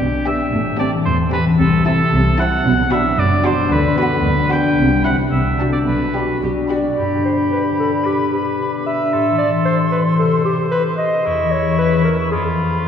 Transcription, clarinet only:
6.14 F#4
6.70 D5
7.25 C5
7.52 B4
7.80 A4
8.05 G4
8.32 G4
8.86 E5
9.38 D5
9.65 C5
9.92 B4
10.18 A4
10.45 G4
10.71 B4
10.98 D#5
11.51 C#5
11.78 B4
12.05 A#4
12.31 G#4

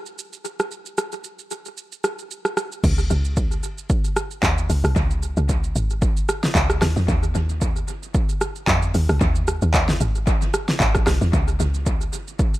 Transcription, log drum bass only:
2.84 C#2
3.11 C#2
4.43 D#2
4.70 C#2
4.84 C2
4.96 C#2
5.37 C#2
5.76 G#1
6.55 C#2
6.82 D#2
6.96 F2
7.08 D#2
7.35 D#2
8.67 F2
8.95 D#2
9.09 C#2
9.21 D#2
9.62 D#2
10.01 G#1
10.80 G#1
11.07 C2
11.21 E2
11.33 C#2
11.60 C#2

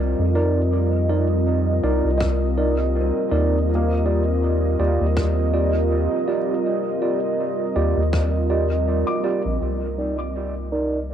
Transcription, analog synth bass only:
Already playing: C2
0.19 F2
1.84 C2
2.05 C2
3.32 D#2
4.80 D#2
5.01 D#2
7.76 D#2
7.97 D#2
9.45 A#1
9.61 C2

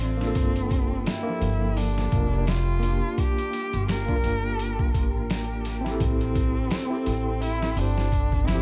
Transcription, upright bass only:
Already playing: A1
0.36 G1
1.41 G1
2.12 F1
3.74 G1
4.24 G1
5.14 A1
6.00 A1
7.07 A1
7.77 G1

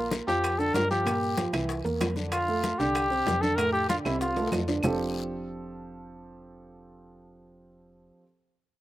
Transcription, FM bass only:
Already playing: A#1
0.28 F2
0.74 G2
1.53 C2
1.85 E2
2.01 F2
2.80 C2
3.27 F2
4.05 C2
4.52 F2
4.84 F1

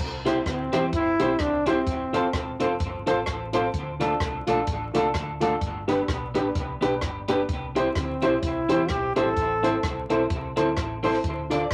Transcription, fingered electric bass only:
0.00 C2
0.46 D2
0.73 E2
0.93 G1
1.20 B1
1.40 C2
1.87 F1
2.34 E1
2.60 F1
2.80 G1
3.07 A1
3.27 A1
3.74 D2
4.20 C2
4.47 B1
4.67 A1
4.95 C2
5.15 D2
5.61 G1
6.09 B1
6.35 A1
6.55 C2
6.82 B1
7.02 G1
7.49 C2
7.96 D2
8.24 B1
8.43 C2
8.70 E2
8.90 B1
9.17 A1
9.37 A1
9.83 C2
10.10 B1
10.30 C2
10.58 D2
10.77 A1
11.24 D2

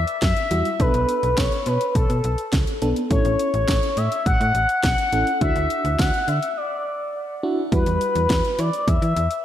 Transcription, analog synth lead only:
Already playing: E5
0.22 E5
0.80 B4
1.38 C#5
1.67 B4
1.95 A4
3.11 C#5
3.97 E5
4.26 F#5
4.84 F#5
5.41 E5
5.99 F#5
6.28 E5
6.57 D5
7.72 B4
8.59 D5
8.88 E5

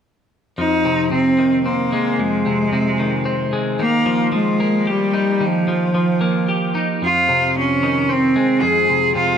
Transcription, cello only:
0.59 D#4
1.12 C4
1.65 A#3
2.19 G#3
3.81 A#3
4.35 G#3
4.89 G3
5.45 F3
7.06 F4
7.59 C#4
8.12 C4
8.61 G#4
9.16 F4

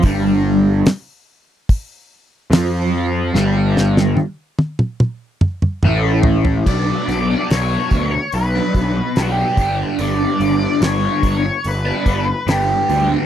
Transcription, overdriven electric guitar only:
0.04 G2 G3
2.52 F3 F4
3.35 G2 G3
5.85 A2 A3
6.67 B2 F#3 B3 D4
7.29 F#3 B3 D4
7.51 B2 F#3 B3 D4
7.72 F#3 B3 D4
8.14 muted overdriven electric guitar stroke
8.55 F#3 B3 D4
8.75 B2 F#3 B3 D4
8.97 muted overdriven electric guitar stroke
9.17 B2 F#3 B3 D4
9.59 G2 D3 G3 B3 D4
9.81 G3 B3 D4
10.00 G2 D3 G3 B3 D4
10.61 G3 B3 D4
10.81 G2 D3 G3 B3 D4
11.03 G3 B3 D4
11.45 muted overdriven electric guitar stroke
11.85 G3 B3 D4
12.06 D3 G3 B3 D4
12.28 muted overdriven electric guitar stroke
12.47 G2 D3 G3 B3 D4
12.88 D3 G3 B3 D4
13.09 G3 B3 D4

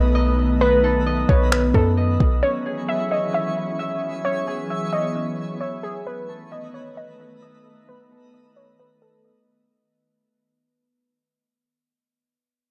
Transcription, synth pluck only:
Already playing: D#5
0.61 B4
1.29 C#5
1.52 B4
1.75 A4
2.43 C#5
2.89 E5
3.12 D#5
3.34 E5
4.25 C#5
4.93 D#5
5.61 C#5
5.83 G#4
6.07 B4
6.52 D#5
6.74 C#5
6.97 D#5
7.89 B4
8.56 C#5
8.79 B4
9.02 A4

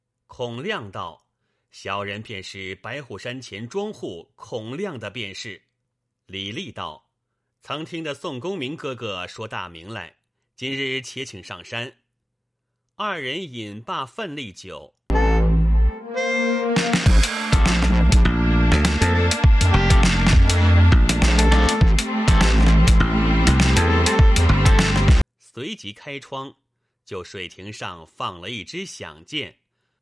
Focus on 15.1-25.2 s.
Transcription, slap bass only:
18.25 A#1
18.71 D2
19.01 F2
19.74 F1
20.92 A#1
23.00 A1
23.47 C2
23.77 E2
24.49 G1

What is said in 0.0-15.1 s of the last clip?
孔亮道：“小人便是白虎山前庄户孔亮的便是。”李立道。曾听得宋公明哥哥说大名来，今日且请上山。二人饮罢奋力酒，